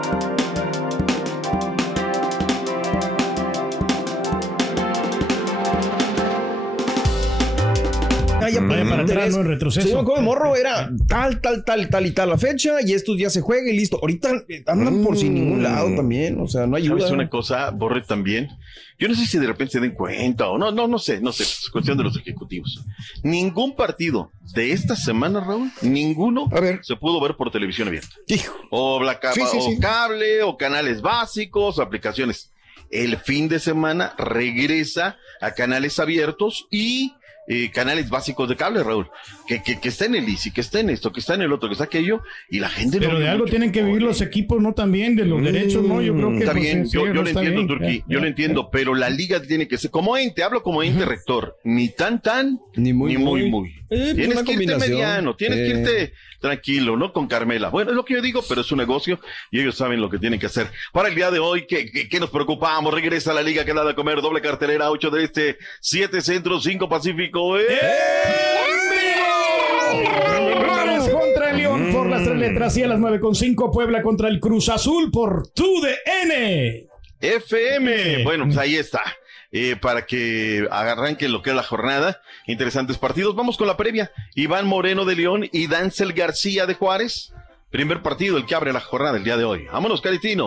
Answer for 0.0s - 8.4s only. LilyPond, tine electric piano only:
\new Staff \with { instrumentName = "Tine electric piano" } { \time 4/4 \key a \phrygian \tempo 4 = 171 <d' ees' f' bes'>4. <d' ees' f' bes'>16 r2 r16 | <c' e' f' g'>4. <c' e' f' g'>2 <c' e' f' g'>16 r16 | <c' e' f' g'>4. <c' e' f' g'>16 r2 r16 | <bes c' f' a'>4. <bes c' f' a'>2 <bes c' f' a'>16 r16 |
<bes c' f' a'>4. <bes c' f' a'>16 r4. r16 <bes c' f' a'>8 | <c' d' g' b'>4. <c' d' g' b'>2 <c' d' g' b'>16 r16 | }